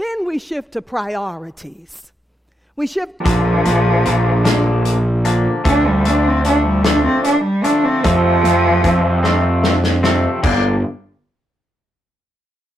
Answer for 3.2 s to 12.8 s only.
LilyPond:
<<
  \new Staff \with { instrumentName = "Cello" } { \time 6/8 \key g \minor \tempo 4. = 50 f2~ f8 r8 | d'16 g16 d'16 c'16 d'16 g16 d'16 c'16 d'16 g16 d'16 c'16 | f2 r4 | r2. | }
  \new Staff \with { instrumentName = "Clean electric guitar" } { \clef bass \time 6/8 \key g \minor <d f bes d'>8 <d f bes d'>8 <d f bes d'>8 <d f bes d'>8 r8 <d f bes d'>8 | <d f a d'>8 <d f a d'>8 <d f a d'>8 <d f a d'>8 r8 <d f a d'>8 | <c f a c'>8 <c f a c'>8 <c f a c'>8 <c f a c'>8 r8 <c f a c'>8 | <g, d g bes d'>8 r2 r8 | }
  \new Staff \with { instrumentName = "Picked electric bass" } { \clef bass \time 6/8 \key g \minor bes,,8 bes,,8 bes,,2 | d,2 r4 | f,8 f,8 f,2 | g,,8 r2 r8 | }
  \new DrumStaff \with { instrumentName = "Drums" } \drummode { \time 6/8 <hh bd>8 hh8 hh8 <hh sn>8 hh8 hh8 | <hh bd>8 hh8 hh8 <hh sn>8 hh8 hh8 | <hh bd>8 hh8 <hh bd>8 sn8 sn16 sn16 sn8 | <cymc bd>4. r4. | }
>>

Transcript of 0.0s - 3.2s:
then we shift to priorities. We shift